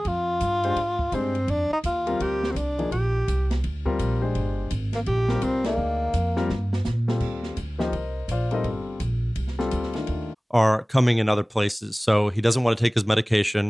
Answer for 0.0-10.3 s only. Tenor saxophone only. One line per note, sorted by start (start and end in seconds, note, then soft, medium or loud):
0.08 1.16 F4 loud
1.14 1.51 C4 medium
1.50 1.72 D4 medium
1.73 1.78 D#4 medium
1.86 2.23 F4 medium
2.22 2.53 G4 medium
2.51 2.58 C4 medium
2.57 2.91 D4 medium
2.92 3.59 G4 medium
4.95 5.00 A#3 medium
5.07 5.45 G4 loud
5.43 5.65 C4 medium
5.67 6.82 A#3 medium